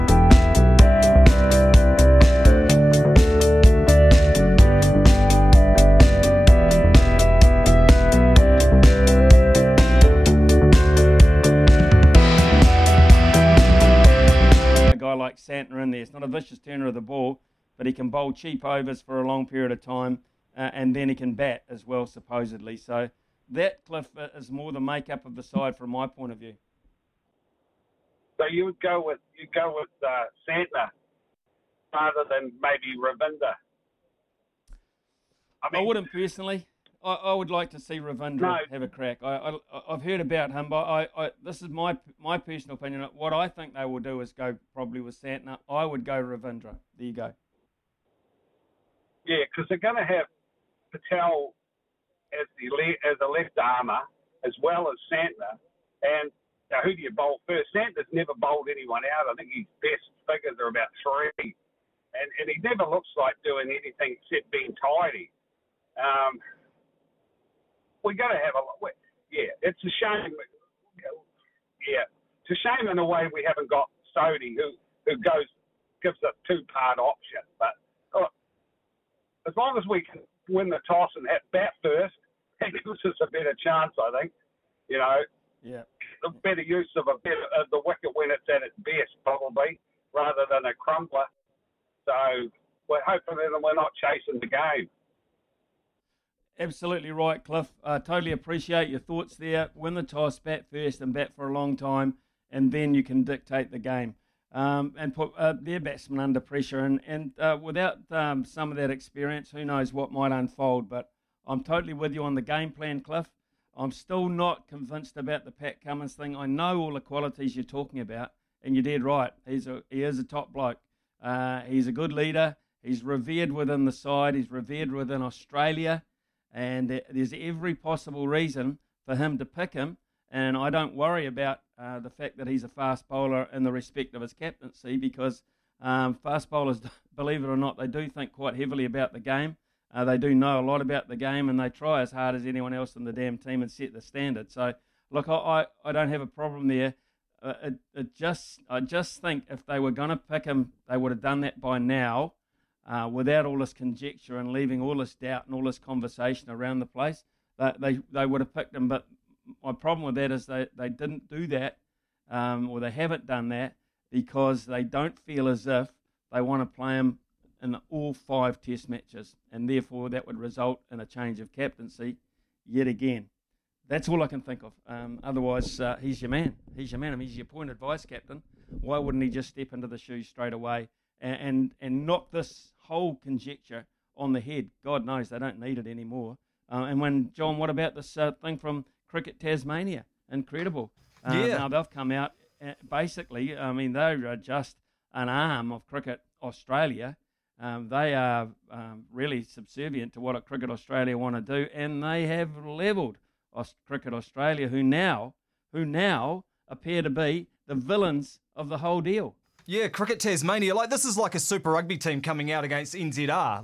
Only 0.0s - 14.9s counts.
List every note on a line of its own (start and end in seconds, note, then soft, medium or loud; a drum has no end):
0.00 0.81 B2 medium
0.00 0.08 B3 medium
0.00 0.08 E4 medium
0.00 0.07 G4 medium
0.00 0.82 B4 medium
0.00 0.30 E5 medium
0.00 0.81 G5 medium
0.00 downlifter medium
0.07 0.53 E1 medium
0.07 0.29 B3 medium
0.07 0.29 E4 medium
0.07 0.28 G4 medium
0.07 0.29 A4 medium
0.07 0.53 G5 loud
0.07 closed hi-hat medium
0.30 0.52 B3 medium
0.30 0.52 E4 medium
0.30 0.52 G4 medium
0.30 0.52 E5 medium
0.30 kick medium
0.30 snare medium
0.30 closed hi-hat medium
0.55 0.78 B1 medium
0.55 0.76 B3 medium
0.55 0.76 E4 medium
0.55 0.76 G4 medium
0.55 0.76 E5 medium
0.55 closed hi-hat soft
0.79 1.12 C2 loud
0.79 1.46 G2 medium
0.79 1.00 C4 medium
0.79 1.00 E4 medium
0.79 1.00 G4 medium
0.79 1.00 D5 medium
0.79 1.30 E5 loud
0.79 kick medium
0.79 closed hi-hat medium
1.02 1.23 C4 medium
1.02 1.23 E4 medium
1.02 1.24 G4 medium
1.02 1.23 D5 medium
1.02 closed hi-hat soft
1.15 1.26 C2 medium
1.26 1.94 C2 medium
1.26 1.47 C4 medium
1.26 1.47 E4 medium
1.26 1.47 G4 medium
1.26 1.47 B4 medium
1.26 1.75 D5 loud
1.26 kick medium
1.26 snare medium
1.26 closed hi-hat medium
1.50 1.71 C4 medium
1.50 1.71 E4 medium
1.50 1.71 G4 medium
1.50 1.71 D5 medium
1.50 closed hi-hat medium
1.73 1.94 C4 medium
1.73 1.95 E4 medium
1.73 1.94 G4 medium
1.73 1.94 B4 medium
1.73 2.47 D5 loud
1.73 kick medium
1.73 closed hi-hat medium
1.97 2.20 C2 medium
1.97 2.18 C4 medium
1.97 2.18 E4 medium
1.97 2.18 G4 medium
1.97 2.18 D5 medium
1.97 closed hi-hat medium
2.20 2.43 B1 medium
2.20 2.42 C4 medium
2.20 2.42 E4 medium
2.20 2.42 G4 medium
2.20 2.42 D5 medium
2.20 kick medium
2.20 snare medium
2.20 closed hi-hat medium
2.44 2.67 D2 medium
2.44 3.11 A2 soft
2.44 2.86 A3 medium
2.44 2.86 D4 medium
2.44 2.86 F#4 medium
2.44 2.68 C5 medium
2.44 2.50 C#5 medium
2.44 kick medium
2.44 closed hi-hat medium
2.50 2.89 D5 medium
2.69 3.02 D2 loud
2.69 3.17 D5 loud
2.69 closed hi-hat medium
2.91 3.13 A3 medium
2.91 3.13 D4 medium
2.91 3.13 F#4 soft
2.91 3.13 D5 medium
2.91 closed hi-hat medium
3.05 3.15 D2 medium
3.15 3.83 D2 medium
3.15 3.36 A3 medium
3.15 3.36 D4 medium
3.15 3.37 F#4 medium
3.15 3.63 A4 medium
3.15 3.36 A4 medium
3.15 kick medium
3.15 snare medium
3.15 closed hi-hat medium
3.40 3.60 A3 medium
3.40 3.60 D4 medium
3.40 3.60 F#4 medium
3.40 3.61 D5 medium
3.40 closed hi-hat medium
3.63 3.84 A3 medium
3.63 3.84 D4 medium
3.63 3.84 F#4 medium
3.63 3.84 E5 medium
3.63 kick loud
3.63 closed hi-hat medium
3.87 4.31 D2 loud
3.87 4.08 A3 medium
3.87 4.08 D4 medium
3.87 4.08 F#4 medium
3.87 4.54 D5 medium
3.87 4.07 E5 medium
3.87 closed hi-hat medium
4.11 4.32 A3 medium
4.11 4.32 D4 medium
4.11 4.32 F#4 medium
4.11 4.32 D5 medium
4.11 kick medium
4.11 snare medium
4.11 closed hi-hat medium
4.34 4.57 F#1 medium
4.34 4.55 A3 medium
4.34 4.55 D4 medium
4.34 4.55 F#4 medium
4.34 4.55 D5 medium
4.34 closed hi-hat medium
4.58 4.91 G1 medium
4.58 5.26 G2 medium
4.58 5.26 D3 medium
4.58 4.79 B3 medium
4.58 4.79 D4 medium
4.58 4.79 G4 medium
4.58 4.79 D5 medium
4.58 5.07 D5 medium
4.58 kick medium
4.58 closed hi-hat medium
4.82 5.02 B3 medium
4.82 5.03 D4 medium
4.82 5.03 G4 medium
4.82 5.03 D5 medium
4.82 closed hi-hat medium
4.95 5.05 G1 medium
5.05 5.73 G1 medium
5.05 5.26 B3 medium
5.05 5.26 D4 medium
5.05 5.26 G4 medium
5.05 5.26 D5 medium
5.05 5.56 G5 loud
5.05 kick medium
5.05 snare medium
5.05 closed hi-hat medium
5.29 5.50 B3 medium
5.29 5.50 D4 medium
5.29 5.50 G4 medium
5.29 5.50 D5 medium
5.29 closed hi-hat medium
5.52 5.73 B3 medium
5.52 5.73 D4 medium
5.52 5.73 G4 medium
5.52 5.73 D5 medium
5.52 6.03 E5 loud
5.52 kick medium
5.52 closed hi-hat medium
5.75 5.99 G1 medium
5.75 5.96 B3 medium
5.75 5.96 D4 medium
5.75 5.96 G4 medium
5.75 5.97 D5 medium
5.75 closed hi-hat medium
6.00 6.22 F#1 medium
6.00 6.21 B3 medium
6.00 6.20 D4 medium
6.00 6.20 G4 medium
6.00 6.20 D5 medium
6.00 6.24 D5 medium
6.00 kick medium
6.00 snare medium
6.00 closed hi-hat medium
6.23 6.46 F#1 medium
6.23 6.44 B3 medium
6.23 6.44 D4 medium
6.23 6.44 G4 medium
6.23 6.44 D5 medium
6.23 7.15 D5 medium
6.23 closed hi-hat soft
6.47 6.80 E1 medium
6.47 7.14 B2 medium
6.47 6.68 B3 medium
6.47 6.68 E4 medium
6.47 6.68 G4 medium
6.47 6.68 E5 medium
6.47 kick medium
6.47 closed hi-hat medium
6.70 6.91 B3 medium
6.70 6.91 E4 medium
6.70 6.91 G4 medium
6.70 6.91 D5 medium
6.70 closed hi-hat medium
6.84 6.94 E1 medium
6.94 7.62 E1 medium
6.94 7.15 B3 medium
6.94 7.15 E4 medium
6.94 7.15 G4 medium
6.94 7.15 E5 loud
6.94 kick medium
6.94 snare medium
6.94 closed hi-hat medium
7.18 7.39 B3 medium
7.18 7.39 E4 medium
7.18 7.39 G4 medium
7.18 7.39 E5 medium
7.18 closed hi-hat medium
7.41 7.62 B3 medium
7.41 7.62 E4 medium
7.41 7.62 G4 medium
7.41 kick medium
7.41 closed hi-hat medium
7.64 8.10 E1 loud
7.64 7.85 B3 medium
7.64 7.85 E4 medium
7.64 7.85 G4 medium
7.64 7.85 E5 medium
7.64 8.33 E5 loud
7.64 closed hi-hat medium
7.89 8.10 B3 medium
7.89 8.10 E4 medium
7.89 8.10 G4 medium
7.89 8.10 B4 medium
7.89 kick loud
7.89 snare loud
7.89 closed hi-hat medium
8.12 8.35 B1 medium
8.12 8.33 B3 medium
8.12 8.33 E4 medium
8.12 8.34 G4 medium
8.12 8.33 E5 medium
8.12 closed hi-hat soft
8.36 8.70 C2 loud
8.36 9.03 G2 medium
8.36 8.57 C4 medium
8.36 8.57 E4 medium
8.36 8.57 G4 medium
8.36 8.57 D5 medium
8.36 8.81 D5 loud
8.36 kick loud
8.36 closed hi-hat medium
8.60 8.81 C4 medium
8.60 8.81 E4 medium
8.60 8.81 G4 medium
8.60 8.81 D5 medium
8.60 closed hi-hat medium
8.72 8.83 C2 medium
8.83 9.51 C2 medium
8.83 9.04 C4 medium
8.83 9.04 E4 medium
8.83 9.04 G4 medium
8.83 9.21 B4 loud
8.83 9.04 D5 medium
8.83 kick medium
8.83 snare loud
8.83 closed hi-hat medium
9.07 9.28 C4 medium
9.07 9.28 E4 medium
9.07 9.28 G4 medium
9.07 9.28 E5 medium
9.07 closed hi-hat medium
9.20 10.02 C5 loud
9.30 9.52 C4 medium
9.30 9.52 E4 medium
9.30 9.52 G4 medium
9.30 9.52 E5 medium
9.30 kick loud
9.30 closed hi-hat medium
9.55 9.77 C2 medium
9.55 9.76 C4 medium
9.55 9.75 E4 medium
9.55 9.75 G4 medium
9.55 9.76 D5 medium
9.55 closed hi-hat medium
9.78 10.04 B1 medium
9.78 9.99 C4 loud
9.78 9.99 E4 medium
9.78 9.99 G4 medium
9.78 9.99 C5 loud
9.78 kick medium
9.78 snare loud
9.78 closed hi-hat medium
10.01 10.24 D2 medium
10.01 10.69 A2 medium
10.01 10.43 A3 medium
10.01 10.44 D4 medium
10.01 10.43 F#4 medium
10.01 10.13 A4 medium
10.01 10.43 D5 medium
10.01 kick medium
10.01 closed hi-hat medium
10.26 10.59 D2 loud
10.26 11.64 F#4 medium
10.26 closed hi-hat medium
10.49 10.70 A3 medium
10.49 10.70 D4 medium
10.49 10.70 F#4 medium
10.49 10.70 D5 medium
10.49 closed hi-hat medium
10.62 10.72 D2 medium
10.72 10.93 A3 medium
10.72 10.93 D4 medium
10.72 10.94 F#4 medium
10.72 10.94 C5 medium
10.72 kick medium
10.72 snare medium
10.72 closed hi-hat medium
10.96 11.17 A3 medium
10.96 11.17 D4 medium
10.96 11.18 F#4 medium
10.96 11.17 D5 medium
10.96 closed hi-hat medium
11.20 11.41 A3 medium
11.20 11.41 D4 medium
11.20 11.41 F#4 medium
11.20 11.41 D5 medium
11.20 kick medium
11.20 closed hi-hat medium
11.43 11.88 D2 medium
11.43 11.65 A3 medium
11.43 11.65 D4 medium
11.43 11.64 F#4 medium
11.43 11.65 D5 medium
11.43 closed hi-hat medium
11.67 11.88 A3 medium
11.67 11.88 D4 medium
11.67 11.88 F#4 medium
11.67 11.88 D5 medium
11.67 kick medium
11.67 snare soft
11.80 high tom soft
11.91 12.14 D2 medium
11.91 12.12 A3 medium
11.91 12.12 D4 medium
11.91 12.12 F#4 medium
11.91 12.12 D5 medium
11.91 mid tom medium
12.03 floor tom medium
12.14 12.48 E2 loud
12.14 12.39 E2 medium
12.14 12.82 B2 medium
12.14 12.39 B2 medium
12.14 14.92 E3 medium
12.14 12.38 E3 medium
12.14 14.92 G3 medium
12.14 12.38 G3 medium
12.14 12.36 B3 loud
12.14 14.03 B3 medium
12.14 12.37 B3 medium
12.14 12.36 E4 medium
12.14 14.92 G4 medium
12.14 12.36 G4 medium
12.14 12.36 E5 loud
12.14 kick medium
12.14 crash medium
12.37 12.62 E3 soft
12.37 12.62 G3 soft
12.37 12.59 B3 medium
12.37 12.62 B3 soft
12.37 12.62 E4 medium
12.37 12.59 E4 medium
12.37 12.60 G4 medium
12.37 12.60 F#5 medium
12.37 closed hi-hat medium
12.37 floor tom medium
12.52 12.61 D2 medium
12.62 12.86 E2 medium
12.62 13.30 E2 medium
12.62 12.86 B2 medium
12.62 12.86 E3 medium
12.62 12.87 G3 medium
12.62 12.83 B3 medium
12.62 12.86 B3 medium
12.62 12.83 E4 medium
12.62 12.84 E4 medium
12.62 12.83 G4 medium
12.62 12.83 D5 medium
12.62 13.13 F#5 loud
12.62 kick medium
12.62 snare loud
12.62 closed hi-hat medium
12.86 13.08 E3 soft
12.86 13.08 G3 soft
12.86 13.07 B3 medium
12.86 13.10 B3 medium
12.86 13.10 E4 medium
12.86 13.07 E4 medium
12.86 13.07 G4 medium
12.86 13.07 E5 medium
12.86 closed hi-hat medium
12.98 floor tom medium
13.09 13.33 E3 medium
13.09 13.33 G3 medium
13.09 13.31 B3 medium
13.09 13.32 B3 medium
13.09 13.31 E4 medium
13.09 13.31 G4 medium
13.09 13.31 E5 medium
13.09 14.07 E5 loud
13.09 kick medium
13.09 closed hi-hat medium
13.33 13.56 E2 medium
13.33 13.56 E3 soft
13.33 13.57 G3 soft
13.33 13.57 B3 soft
13.33 13.54 B3 medium
13.33 13.57 E4 medium
13.33 13.54 E4 medium
13.33 13.54 G4 medium
13.33 13.54 G5 medium
13.33 closed hi-hat medium
13.57 13.79 B1 medium
13.57 13.81 E2 medium
13.57 13.81 B2 medium
13.57 13.81 E3 medium
13.57 13.80 G3 medium
13.57 13.78 B3 medium
13.57 13.80 B3 medium
13.57 13.78 E4 medium
13.57 13.78 G4 medium
13.57 13.78 E5 medium
13.57 kick medium
13.57 snare loud
13.57 closed hi-hat medium
13.70 floor tom medium
13.79 14.03 B1 medium
13.79 14.03 E3 soft
13.79 14.04 G3 soft
13.79 14.05 B3 soft
13.79 14.02 B3 medium
13.79 14.04 E4 medium
13.79 14.02 E4 medium
13.79 14.02 G4 medium
13.79 14.02 E5 medium
13.79 closed hi-hat soft
14.04 14.38 C2 loud
14.04 14.72 G2 medium
14.04 14.28 C3 medium
14.04 14.28 E3 medium
14.04 14.29 G3 medium
14.04 14.92 C4 medium
14.04 14.26 C4 medium
14.04 14.28 C4 medium
14.04 14.26 E4 medium
14.04 14.26 G4 medium
14.04 14.51 C5 medium
14.04 14.26 E5 medium
14.04 kick loud
14.04 closed hi-hat medium
14.27 14.51 G3 soft
14.27 14.49 C4 medium
14.27 14.52 C4 medium
14.27 14.52 E4 medium
14.27 14.49 E4 medium
14.27 14.49 G4 medium
14.27 14.49 E5 medium
14.27 closed hi-hat medium
14.27 floor tom medium
14.40 14.51 B1 medium
14.51 14.92 C2 medium
14.51 14.76 C3 medium
14.51 14.76 E3 medium
14.51 14.76 G3 medium
14.51 14.73 C4 medium
14.51 14.75 C4 medium
14.51 14.73 E4 medium
14.51 14.73 G4 medium
14.51 14.92 C5 medium
14.51 14.73 G5 medium
14.51 kick loud
14.51 snare medium
14.51 closed hi-hat medium
14.74 14.92 G3 soft
14.74 14.92 C4 medium
14.74 14.92 E4 medium
14.74 14.92 G4 medium
14.74 14.92 E5 medium
14.74 closed hi-hat medium
14.88 floor tom medium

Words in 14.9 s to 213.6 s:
a guy like Santner in there. It's not a vicious turner of the ball, but he can bowl cheap overs for a long period of time, uh, and then he can bat as well, supposedly. So that Cliff uh, is more the makeup of the side from my point of view. So you would go with you go with uh, Santner rather than maybe Ravindra. I, wouldn't personally. I, I would like to see Ravindra No. have a crack. I, I, I've heard about him, but I, I, this is my my personal opinion. What I think they will do is go probably with Santner. I would go Ravindra. There you go. Yeah, because they're going to have Patel as the le- as a left armour as well as Santner. And now who do you bowl first? Santner's never bowled anyone out. I think his best figures are about three, and and he never looks like doing anything except being tidy. Um, we got to have a we- yeah. It's a shame. Yeah, it's a shame in a way we haven't got Sodhi who who goes gives a two part option, but. oh, as long as we can win the toss and have bat first, that gives us a better chance, I think. You know, Yeah. the better use of a better of uh, the wicket when it's at its best, probably, rather than a crumbler. So we're hoping that we're not chasing the game. Absolutely right, Cliff. Uh, totally appreciate your thoughts there. Win the toss, bat first, and bat for a long time, and then you can dictate the game um, and put uh, their batsmen under pressure. And, and uh, without um, some of that experience, who knows what might unfold. But I'm totally with you on the game plan, Cliff. I'm still not convinced about the Pat Cummins thing. I know all the qualities you're talking about, and you're dead right. He's a, he is a top bloke. Uh, he's a good leader. He's revered within the side. He's revered within Australia and there's every possible reason for him to pick him. And I don't worry about uh, the fact that he's a fast bowler in the respect of his captaincy because um, fast bowlers, believe it or not, they do think quite heavily about the game. Uh, they do know a lot about the game and they try as hard as anyone else in the damn team and set the standard. So, look, I, I, I don't have a problem there. Uh, it, it just, I just think if they were going to pick him, they would have done that by now uh, without all this conjecture and leaving all this doubt and all this conversation around the place, they, they, they would have picked him. But my problem with that is they, they didn't do that. um, or they haven't done that because they don't feel as if they want to play him in all five Test matches, and therefore that would result in a change of captaincy yet again. That's all I can think of. Um, otherwise, uh, he's your man. He's your man. I mean, he's your appointed vice captain. Why wouldn't he just step into the shoes straight away and, and, and knock this whole conjecture on the head? God knows they don't need it anymore. Uh, and when, John, what about this uh, thing from Cricket Tasmania? Incredible. Uh, Yeah. Now they've come out, uh, basically, I mean, they're just an arm of Cricket Australia. Um, they are um, really subservient to what a Cricket Australia want to do, and they have levelled Aus- Cricket Australia, who now, who now appear to be the villains of the whole deal. Yeah, Cricket Tasmania, like this is like a Super Rugby team coming out against NZR.